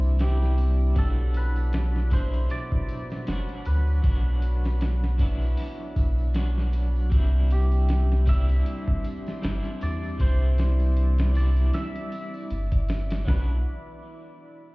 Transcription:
Already playing: C2 G3 C4 D4 E4 C5 D5 B5
0.03 tambourine
0.19 G3 C4 D4 E4 G4, snare, closed hi-hat, tambourine
0.42 snare
0.58 closed hi-hat, tambourine
0.80 tambourine
0.95 B1 F#3 B3 D4 F#4 A4, kick, closed hi-hat, tambourine
0.99 F#4
1.34 B4, closed hi-hat, tambourine
1.56 closed hi-hat, tambourine
1.73 snare, closed hi-hat, tambourine
1.96 snare
2.10 B2 F#3 D4 C5, kick, closed hi-hat, tambourine
2.15 E4
2.33 closed hi-hat, tambourine
2.49 D5, closed hi-hat, tambourine
2.72 kick
2.89 closed hi-hat, tambourine
3.10 snare, tambourine
3.26 F#1 F#3 B3 D4 F#4, snare, closed hi-hat, tambourine
3.49 closed hi-hat
3.65 D2 B4, closed hi-hat, tambourine
3.87 tambourine
4.02 B1 F#3 B3 D4 F#4, kick, closed hi-hat, tambourine
4.42 closed hi-hat, tambourine
4.64 snare, tambourine
4.80 snare, closed hi-hat, tambourine
5.04 snare
5.18 F#3 B3 D4, kick, closed hi-hat, tambourine
5.22 E4
5.41 tambourine
5.57 open hi-hat, tambourine
5.96 B1, kick, closed hi-hat, tambourine
6.18 tambourine
6.34 F#3 B3 D4 F#4, snare, closed hi-hat, tambourine
6.58 snare
6.73 closed hi-hat, tambourine
6.96 tambourine
7.10 C2 G3 C4 D4 E4 D5 C6, kick, closed hi-hat, tambourine
7.51 G4, closed hi-hat, tambourine
7.71 closed hi-hat, tambourine
7.88 snare, closed hi-hat, tambourine
8.12 snare
8.26 G3 C4 D4 E4 E5, kick, closed hi-hat, tambourine
8.49 closed hi-hat, tambourine
8.65 closed hi-hat, tambourine
8.88 kick
9.04 closed hi-hat, tambourine
9.26 snare, tambourine
9.42 G1 G3 C4 D4 E4, snare, closed hi-hat, tambourine
9.65 closed hi-hat
9.81 E2 D5, closed hi-hat, tambourine
10.03 tambourine
10.18 C2 G3 C4 D4 E4 C5 D6, kick, closed hi-hat, tambourine
10.58 snare, closed hi-hat, tambourine
10.80 closed hi-hat, tambourine
10.97 closed hi-hat, tambourine
11.18 snare, closed hi-hat
11.33 G3 C4 D4 E4 D5, closed hi-hat, tambourine
11.56 closed hi-hat, tambourine
11.73 E5, snare, closed hi-hat, tambourine
11.96 closed hi-hat
12.12 closed hi-hat, tambourine
12.34 tambourine
12.50 G1, closed hi-hat, tambourine
12.72 kick, closed hi-hat
12.88 snare, closed hi-hat, tambourine
13.11 snare, closed hi-hat, tambourine
13.25 B1 F#3 B3 B4, kick, snare
13.29 D4 F#4

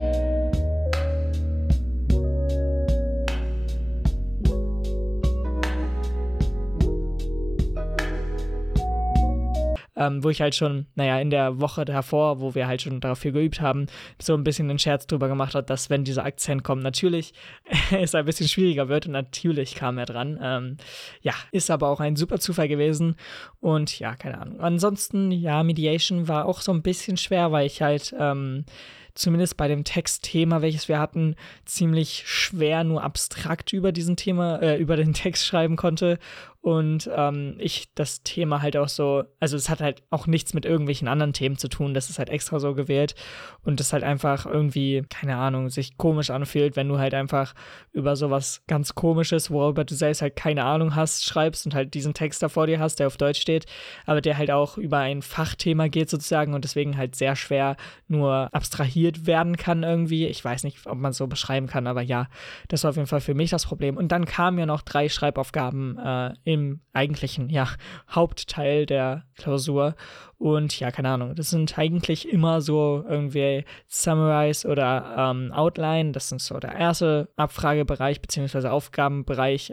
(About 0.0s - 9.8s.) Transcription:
Already playing: B1 B2 A#3 D#4 G#4 B4 C#5 D#5
0.13 closed hi-hat
0.53 D#2, kick, closed hi-hat
0.86 C5
0.93 C#5, finger snap, closed hi-hat
1.33 closed hi-hat
1.70 B1, kick, closed hi-hat
2.06 C#3 B3, kick, closed hi-hat
2.10 C#2 F#4 A#4 C#5
2.18 C#5
2.24 D#5
2.49 closed hi-hat
2.88 A#1, kick, closed hi-hat
3.28 finger snap, closed hi-hat
3.68 closed hi-hat
4.05 F#1, kick, closed hi-hat
4.41 G#3 F#4
4.45 G#1 G#4 B4, kick, closed hi-hat
4.52 C#5
4.84 closed hi-hat
5.23 B1 C#5, kick, closed hi-hat
5.45 D#4 B4
5.63 finger snap, closed hi-hat
5.83 B3 G#4
6.03 closed hi-hat
6.41 F#1, kick, closed hi-hat
6.76 E3 D#4
6.81 E1 F#4 G#4, kick, closed hi-hat
6.87 A#4
7.19 closed hi-hat
7.59 E1, kick, closed hi-hat
7.77 F#4 D#5
7.97 D#4 B4, finger snap, closed hi-hat
8.16 B3 G#4
8.38 closed hi-hat
8.76 A#1 F#5, kick, closed hi-hat
9.11 B2 A#3
9.15 B1 D#4, kick, closed hi-hat
9.23 C5
9.29 C#5
9.54 D#5, closed hi-hat

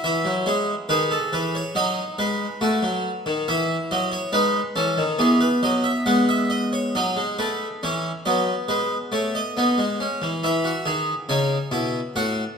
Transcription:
0.04 E3 E4 E5
0.25 F#3
0.46 G#3 C#5
0.89 D#3 G#4 B4
1.11 A4
1.33 E3 B4
1.55 C#5
1.75 F#3 D#4 D#5
2.18 G#3 B4
2.61 A3 F#4
2.83 F#3
3.26 D#3
3.48 E3 E4 E5
3.91 F#3 D#5
4.12 C#5
4.33 G#3 D#4 B4
4.76 E3 C#4 A4
4.97 D#3
5.18 E3 B3 G#4
5.41 B4
5.63 F#3 D#5
5.84 E5
6.06 G#3 B3 F#5
6.29 E5
6.50 D#5
6.73 C#5
6.95 F#3 D#4 D#5
7.16 G#3
7.39 A3 B4
7.83 E3 C#4 C#5
8.26 F#3 B3 D#5
8.68 G#3 B4
9.12 A3 C#5
9.35 D#5
9.57 B3 D#4
9.78 G#3
10.00 C#4
10.22 E3
10.44 E3 E4 E5
10.64 F#4
10.86 D#3 G#4
11.29 C#3 D#4 G#5
11.71 B2 E4
12.16 A2 F#4 F#5

